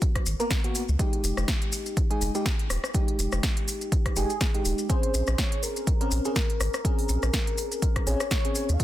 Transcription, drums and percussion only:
0.01 kick loud
0.01 closed hi-hat medium
0.01 maracas soft
0.15 kick medium
0.15 cross-stick medium
0.15 closed hi-hat soft
0.26 open hi-hat loud
0.26 maracas loud
0.40 closed hi-hat soft
0.40 maracas medium
0.50 kick loud
0.50 snare loud
0.50 closed hi-hat medium
0.50 maracas soft
0.64 closed hi-hat soft
0.75 open hi-hat loud
0.75 maracas medium
0.89 maracas soft
0.99 kick loud
0.99 closed hi-hat medium
0.99 maracas soft
1.13 closed hi-hat soft
1.24 open hi-hat loud
1.24 maracas medium
1.37 cross-stick medium
1.37 maracas medium
1.48 kick loud
1.48 snare loud
1.48 closed hi-hat medium
1.48 maracas soft
1.62 closed hi-hat soft
1.72 open hi-hat loud
1.72 maracas medium
1.86 closed hi-hat soft
1.86 maracas soft
1.97 kick loud
1.97 closed hi-hat medium
1.97 maracas soft
2.11 closed hi-hat soft
2.21 open hi-hat loud
2.21 maracas medium
2.35 closed hi-hat soft
2.35 maracas soft
2.46 kick loud
2.46 snare loud
2.46 closed hi-hat medium
2.46 maracas soft
2.59 closed hi-hat soft
2.70 cross-stick medium
2.70 open hi-hat loud
2.70 maracas medium
2.84 cross-stick medium
2.84 maracas medium
2.94 kick loud
2.94 closed hi-hat medium
2.94 maracas soft
3.08 closed hi-hat soft
3.19 open hi-hat loud
3.19 maracas medium
3.32 cross-stick medium
3.32 maracas medium
3.43 kick loud
3.43 snare loud
3.43 closed hi-hat medium
3.43 maracas soft
3.57 closed hi-hat medium
3.68 open hi-hat loud
3.68 maracas medium
3.81 closed hi-hat soft
3.81 maracas soft
3.92 kick loud
3.92 closed hi-hat medium
3.92 maracas soft
4.06 kick medium
4.06 cross-stick medium
4.06 closed hi-hat soft
4.16 open hi-hat loud
4.16 maracas medium
4.30 closed hi-hat soft
4.30 maracas medium
4.41 kick loud
4.41 snare loud
4.41 closed hi-hat medium
4.41 maracas soft
4.54 closed hi-hat soft
4.65 open hi-hat loud
4.65 maracas medium
4.78 maracas medium
4.89 kick loud
4.89 closed hi-hat medium
4.89 maracas soft
5.03 closed hi-hat medium
5.14 open hi-hat loud
5.14 maracas medium
5.27 cross-stick medium
5.27 maracas soft
5.38 kick loud
5.38 snare loud
5.38 closed hi-hat medium
5.38 maracas soft
5.52 closed hi-hat medium
5.63 open hi-hat loud
5.63 maracas medium
5.76 closed hi-hat soft
5.76 maracas medium
5.87 kick loud
5.87 closed hi-hat medium
5.87 maracas soft
6.01 closed hi-hat medium
6.11 open hi-hat loud
6.11 maracas medium
6.25 closed hi-hat soft
6.25 maracas soft
6.35 kick loud
6.35 snare loud
6.35 closed hi-hat medium
6.35 maracas soft
6.50 closed hi-hat medium
6.61 cross-stick medium
6.61 open hi-hat loud
6.61 maracas medium
6.74 cross-stick medium
6.74 maracas soft
6.85 kick loud
6.85 closed hi-hat medium
6.85 maracas soft
6.99 open hi-hat medium
7.09 open hi-hat loud
7.09 maracas medium
7.22 cross-stick medium
7.22 maracas medium
7.33 kick loud
7.33 snare loud
7.33 closed hi-hat medium
7.33 maracas soft
7.47 closed hi-hat medium
7.58 open hi-hat loud
7.58 maracas medium
7.72 closed hi-hat soft
7.72 maracas medium
7.82 kick loud
7.82 closed hi-hat medium
7.82 maracas soft
7.96 kick medium
7.96 cross-stick medium
7.96 closed hi-hat medium
8.07 open hi-hat loud
8.07 maracas medium
8.20 cross-stick medium
8.20 closed hi-hat soft
8.20 maracas medium
8.31 kick loud
8.31 snare loud
8.31 closed hi-hat medium
8.31 maracas soft
8.45 closed hi-hat medium
8.55 open hi-hat loud
8.55 maracas medium
8.69 closed hi-hat soft
8.69 maracas medium
8.80 kick loud
8.80 closed hi-hat medium
8.80 maracas soft

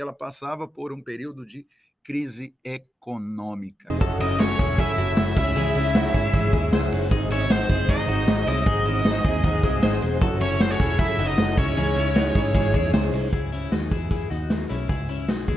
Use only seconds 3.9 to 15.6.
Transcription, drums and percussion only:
4.01 kick loud
4.01 ride medium
4.20 ride medium
4.40 snare loud
4.40 ride medium
4.59 kick loud
4.59 ride medium
4.78 kick loud
4.78 snare soft
4.78 ride medium
4.98 ride medium
5.17 snare loud
5.17 ride medium
5.37 kick loud
5.37 crash medium
5.56 ride medium
5.75 ride medium
5.95 snare loud
5.95 ride medium
6.14 kick medium
6.14 ride medium
6.34 kick medium
6.34 ride medium
6.53 kick medium
6.53 ride medium
6.73 snare loud
6.73 ride medium
6.92 open hi-hat medium
6.92 ride medium
7.11 kick loud
7.11 hi-hat pedal medium
7.11 ride medium
7.30 ride medium
7.50 snare loud
7.50 ride medium
7.69 kick medium
7.69 ride medium
7.89 kick medium
7.89 snare soft
7.89 ride medium
8.08 ride medium
8.28 snare loud
8.28 ride medium
8.47 ride medium
8.66 kick loud
8.66 ride medium
8.85 ride medium
9.05 snare loud
9.05 ride medium
9.24 kick loud
9.24 ride medium
9.44 kick medium
9.44 ride medium
9.63 kick loud
9.63 ride medium
9.83 snare loud
9.83 ride medium
10.02 ride medium
10.21 kick loud
10.21 ride medium
10.41 ride medium
10.60 snare loud
10.60 ride medium
10.79 kick medium
10.79 ride medium
10.99 kick medium
10.99 snare soft
10.99 ride medium
11.19 ride medium
11.38 snare loud
11.38 ride medium
11.57 kick loud
11.57 ride medium
11.77 ride medium
11.96 ride medium
12.16 snare loud
12.16 ride medium
12.35 kick loud
12.35 ride medium
12.55 kick medium
12.55 snare soft
12.55 ride medium
12.74 kick medium
12.74 ride medium
12.94 snare loud
12.94 ride medium
13.13 open hi-hat medium
13.13 ride medium
13.33 kick medium
13.33 closed hi-hat medium
13.52 closed hi-hat medium
13.72 snare medium
13.72 closed hi-hat medium
13.91 kick medium
13.91 closed hi-hat medium
14.11 kick medium
14.11 snare soft
14.11 closed hi-hat medium
14.31 closed hi-hat medium
14.50 snare loud
14.50 closed hi-hat medium
14.70 closed hi-hat medium
14.89 kick loud
14.89 closed hi-hat medium
15.09 closed hi-hat medium
15.28 snare medium
15.28 closed hi-hat medium
15.48 kick medium
15.48 closed hi-hat medium

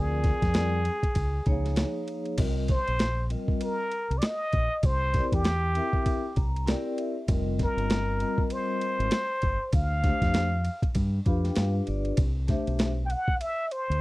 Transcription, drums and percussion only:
0.24 kick medium
0.24 snare soft
0.24 ride medium
0.42 kick medium
0.42 snare soft
0.42 ride soft
0.54 snare loud
0.54 hi-hat pedal medium
0.54 ride medium
0.85 ride medium
1.03 kick medium
1.03 ride soft
1.15 kick medium
1.15 ride medium
1.46 kick medium
1.46 ride soft
1.65 snare soft
1.65 ride soft
1.76 snare loud
1.76 hi-hat pedal medium
1.76 ride medium
2.08 ride medium
2.25 ride soft
2.38 kick loud
2.38 crash loud
2.38 ride medium
2.68 kick medium
2.68 snare soft
2.68 ride medium
2.88 ride soft
2.99 snare loud
2.99 hi-hat pedal medium
2.99 ride medium
3.30 ride medium
3.48 kick medium
3.61 ride medium
3.92 ride soft
4.11 ride soft
4.22 snare loud
4.22 hi-hat pedal medium
4.22 ride medium
4.53 kick medium
4.53 ride medium
4.83 kick loud
4.83 ride medium
5.14 kick medium
5.14 snare soft
5.14 ride medium
5.32 kick medium
5.32 ride medium
5.44 snare loud
5.44 hi-hat pedal medium
5.44 ride medium
5.75 ride medium
5.93 kick medium
6.06 kick medium
6.06 ride medium
6.36 kick medium
6.36 ride soft
6.56 ride soft
6.67 snare loud
6.67 hi-hat pedal medium
6.67 ride medium
6.98 ride medium
7.28 kick loud
7.28 ride medium
7.59 kick medium
7.59 snare soft
7.59 ride medium
7.78 ride soft
7.90 snare loud
7.90 hi-hat pedal soft
7.90 ride medium
8.20 ride medium
8.38 kick medium
8.50 ride medium
8.81 ride medium
9.00 ride soft
9.11 snare loud
9.11 hi-hat pedal medium
9.11 ride medium
9.42 kick medium
9.42 ride medium
9.73 kick loud
9.73 ride medium
10.04 kick medium
10.04 snare soft
10.04 ride medium
10.22 kick medium
10.22 snare soft
10.22 ride soft
10.34 snare loud
10.34 hi-hat pedal medium
10.34 ride medium
10.65 ride medium
10.82 kick medium
10.82 ride soft
10.95 kick medium
10.95 ride medium
11.26 kick medium
11.26 ride soft
11.45 snare soft
11.45 ride soft
11.56 snare loud
11.56 hi-hat pedal medium
11.56 ride medium
11.87 ride soft
12.05 ride soft
12.17 kick loud
12.17 ride medium
12.48 kick medium
12.48 snare soft
12.48 ride medium
12.67 ride soft
12.79 snare loud
12.79 hi-hat pedal medium
12.79 ride medium
13.10 ride medium
13.28 kick medium
13.41 ride medium
13.71 ride soft
13.91 ride soft

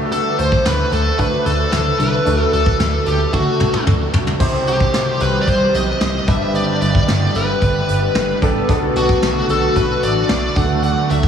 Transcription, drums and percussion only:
0.12 closed hi-hat medium
0.39 closed hi-hat medium
0.52 kick medium
0.65 snare medium
0.65 closed hi-hat medium
0.92 closed hi-hat medium
1.19 kick medium
1.19 closed hi-hat medium
1.46 closed hi-hat medium
1.72 snare loud
1.72 closed hi-hat medium
1.99 closed hi-hat medium
2.26 closed hi-hat medium
2.53 closed hi-hat medium
2.66 kick loud
2.80 snare medium
2.80 closed hi-hat medium
3.06 closed hi-hat medium
3.33 kick medium
3.33 high tom soft
3.60 mid tom medium
3.73 mid tom medium
3.87 mid tom medium
4.14 floor tom medium
4.27 floor tom medium
4.40 kick loud
4.40 crash medium
4.67 closed hi-hat medium
4.80 kick loud
4.94 snare medium
4.94 closed hi-hat medium
5.20 closed hi-hat medium
5.47 kick medium
5.47 closed hi-hat medium
5.74 closed hi-hat medium
6.01 snare loud
6.01 closed hi-hat medium
6.28 kick loud
6.28 closed hi-hat medium
6.55 closed hi-hat medium
6.81 closed hi-hat medium
6.95 kick loud
7.08 snare loud
7.08 closed hi-hat medium
7.35 closed hi-hat medium
7.62 kick medium
7.62 closed hi-hat medium
7.88 closed hi-hat medium
8.15 snare loud
8.15 closed hi-hat medium
8.42 kick medium
8.42 closed hi-hat medium
8.69 kick loud
8.69 closed hi-hat medium
8.96 closed hi-hat medium
9.09 kick loud
9.22 snare loud
9.22 closed hi-hat medium
9.49 closed hi-hat medium
9.76 kick medium
9.76 closed hi-hat medium
10.03 closed hi-hat medium
10.29 snare loud
10.29 closed hi-hat medium
10.56 kick loud
10.56 closed hi-hat medium
10.83 closed hi-hat medium
11.10 closed hi-hat medium
11.23 kick loud

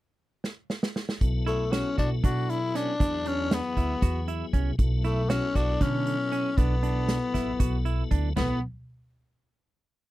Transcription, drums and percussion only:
0.44 snare medium
0.70 snare medium
0.83 snare medium
0.96 snare medium
1.09 snare medium
1.21 kick medium
1.21 closed hi-hat medium
1.47 closed hi-hat soft
1.73 snare medium
1.73 closed hi-hat medium
1.98 kick medium
1.98 closed hi-hat soft
2.24 kick medium
2.24 closed hi-hat medium
2.50 closed hi-hat medium
2.75 snare soft
2.75 closed hi-hat medium
3.00 kick medium
3.00 closed hi-hat medium
3.26 closed hi-hat soft
3.51 snare medium
3.51 closed hi-hat medium
3.77 kick medium
3.77 closed hi-hat soft
4.02 kick medium
4.02 closed hi-hat medium
4.28 closed hi-hat soft
4.53 kick medium
4.53 closed hi-hat soft
4.79 kick medium
4.79 closed hi-hat medium
5.04 closed hi-hat soft
5.30 snare medium
5.30 closed hi-hat medium
5.55 kick medium
5.55 snare soft
5.55 closed hi-hat medium
5.81 kick medium
5.81 snare soft
5.81 closed hi-hat medium
6.06 closed hi-hat medium
6.32 closed hi-hat medium
6.58 kick medium
6.58 closed hi-hat medium
6.83 closed hi-hat medium
7.08 snare medium
7.08 closed hi-hat medium
7.34 kick medium
7.34 snare soft
7.34 closed hi-hat soft
7.60 kick medium
7.60 closed hi-hat medium
7.86 closed hi-hat medium
8.11 kick medium
8.11 closed hi-hat soft
8.37 snare medium
8.37 floor tom medium
8.37 crash medium

